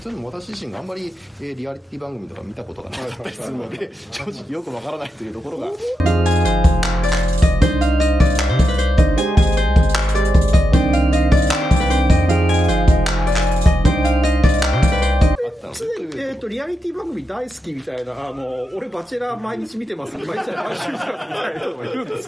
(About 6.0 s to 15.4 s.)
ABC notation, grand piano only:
X:1
M:4/4
L:1/8
Q:1/4=154
K:Cm
V:1 name="Grand piano"
[F,EA]8 | [DEc]6- [DEc] [DEc] | [A,Gc]4- [A,Gc] [A,Gc]3 | [E,CD]6 [E,CD]2 |
[F,EA]8 | [DEc]6- [DEc] [DEc] |]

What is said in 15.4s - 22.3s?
たので、というえー、とリアリティ番組大好きみたいなあの俺バチェラー毎日見てます。毎日毎週見てます。みたいな人がいるんです。